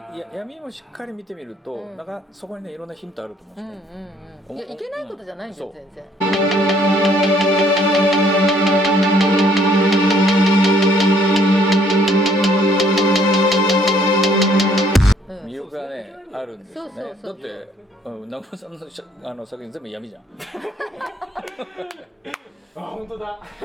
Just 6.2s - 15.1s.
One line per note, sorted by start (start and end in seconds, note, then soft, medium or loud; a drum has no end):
6.20 14.91 G3 medium
6.20 14.91 D4 medium
6.20 14.94 G4 medium
6.20 14.91 A4 medium
6.20 6.32 A#4 medium
6.20 downlifter medium
6.33 9.19 D5 medium
6.33 closed hi-hat medium
6.51 closed hi-hat medium
6.69 closed hi-hat medium
7.05 closed hi-hat medium
7.23 closed hi-hat medium
7.41 closed hi-hat medium
7.59 closed hi-hat soft
7.77 closed hi-hat medium
7.95 closed hi-hat medium
8.13 closed hi-hat medium
8.49 closed hi-hat medium
8.67 closed hi-hat medium
8.85 closed hi-hat medium
9.03 closed hi-hat soft
9.21 12.07 A#4 medium
9.21 closed hi-hat medium
9.39 closed hi-hat medium
9.57 closed hi-hat medium
9.92 closed hi-hat medium
10.10 closed hi-hat medium
10.28 closed hi-hat medium
10.46 closed hi-hat soft
10.64 closed hi-hat medium
10.82 closed hi-hat medium
11.00 closed hi-hat medium
11.36 closed hi-hat medium
11.72 closed hi-hat medium
11.90 closed hi-hat soft
12.08 14.94 C5 medium
12.08 closed hi-hat medium
12.26 closed hi-hat medium
12.44 closed hi-hat medium
12.80 closed hi-hat medium
12.98 closed hi-hat medium
13.16 closed hi-hat medium
13.34 closed hi-hat soft
13.52 closed hi-hat medium
13.70 closed hi-hat medium
13.88 closed hi-hat medium
14.23 closed hi-hat medium
14.23 swell medium
14.42 closed hi-hat medium
14.60 closed hi-hat medium
14.78 closed hi-hat soft
14.95 15.13 G1 loud
14.95 15.13 G3 medium
14.95 15.13 D4 medium
14.95 15.13 G4 medium
14.95 15.13 A4 medium
14.95 15.13 A#4 medium
14.95 kick loud
14.95 closed hi-hat medium
14.95 crash loud
14.95 sub drop medium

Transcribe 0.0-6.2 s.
や闇もしっかり見てみると、うん。なんかそこにねいろんなヒントあると思うんうんですね、うんうんいやいけないことじゃないんだよ全然、